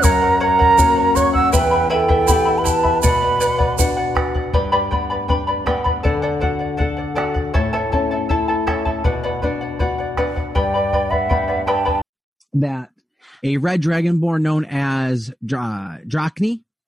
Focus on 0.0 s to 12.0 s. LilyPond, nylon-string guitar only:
\new Staff \with { instrumentName = "Nylon-string guitar" } { \time 2/4 \key g \lydian \tempo 4 = 80 fis,4 <ais cis' fis'>4 | e,4 <b e' g'>4 | b,4 <b d' fis'>4 | g,8 b8 d'8 b8 |
d8 fis'8 a'8 fis'8 | a,8 cis'8 e'8 cis'8 | b,8 d'8 fis'8 d'8 | g,4 <b d' g'>4 | }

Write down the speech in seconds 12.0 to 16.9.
that a red dragonborn known as Dra- Drachni